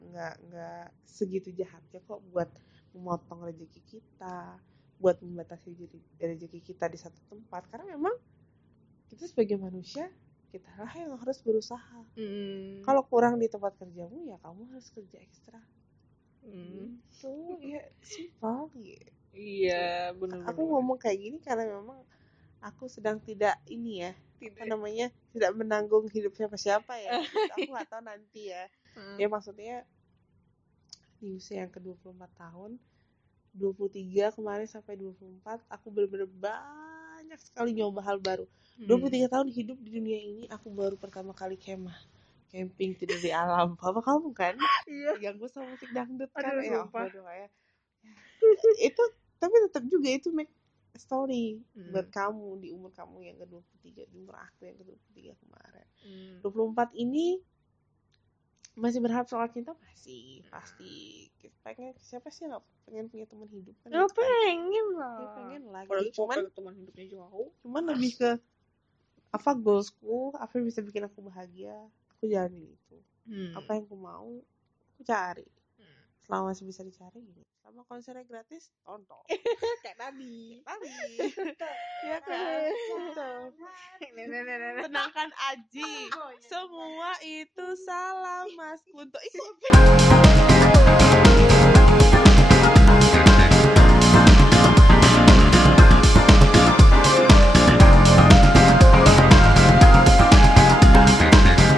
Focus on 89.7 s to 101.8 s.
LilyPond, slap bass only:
\new Staff \with { instrumentName = "Slap bass" } { \clef bass \time 4/4 \key f \dorian \tempo 4 = 119 f,,4 r8 f,,8 r16 f,,16 f,,8. aes,,16 f,,8 | r16 f,,16 r4 f,,16 r16 c,8 r16 ees,16 r16 f,16 f,,16 r16 | bes,,4 r8 bes,,8 r16 bes,,16 bes,,8. d,16 bes,,8 | r16 bes,,16 r4 bes,,16 r4. r16 bes,,16 bes,,16 |
f,,4 r8 f,,8 r16 f,,16 f,,8. aes,,16 f,,8 | r16 f,,16 r4 f,,16 r16 c,8 r16 ees,16 r16 f,16 f,,16 r16 | }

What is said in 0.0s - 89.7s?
nggak nggak segitu jahatnya kok buat memotong rezeki kita buat membatasi rezeki kita di satu tempat. Karena memang kita sebagai manusia kita lah yang harus berusaha. Hmm. kalau kurang di tempat kerjamu ya kamu harus kerja ekstra Hmm. Itu ya simpel gitu. Iya, benar. Aku ngomong kayak gini karena memang aku sedang tidak ini ya, apa namanya, tidak menanggung hidup siapa-siapa ya. Gitu. Aku nggak tahu nanti ya. Hmm. Ya maksudnya di usia yang ke-24 tahun, 23 kemarin sampai 24, aku bener-bener banyak sekali nyoba hal baru. Hmm. 23 tahun hidup di dunia ini, aku baru pertama kali kemah. Camping tidur di alam. Apa kamu kan? Iya. Diganggu sama musik dangdut kan? Aduh, ya sumpah. ampun, kayak itu tapi tetap juga itu make story Hmm. buat kamu di umur kamu yang ke-23 di umur aku yang ke-23 kemarin Hmm. 24 ini masih berharap soal cinta masih pasti pengen siapa sih yang gak pengen punya teman hidup kan Nggak pengen ya, lah. pengen lah Apalagi gitu. cuman kalau teman hidupnya jauh. cuman lebih ke apa goalsku apa yang bisa bikin aku bahagia aku jalani itu. Hmm. apa yang aku mau aku cari. Hmm. selama masih bisa dicari gini. Selama konsernya gratis tonton. Kayak tadi. tadi. Ya kan? Gitu. tenangkan Aji. Semua itu salah Mas Kunto. Ih kok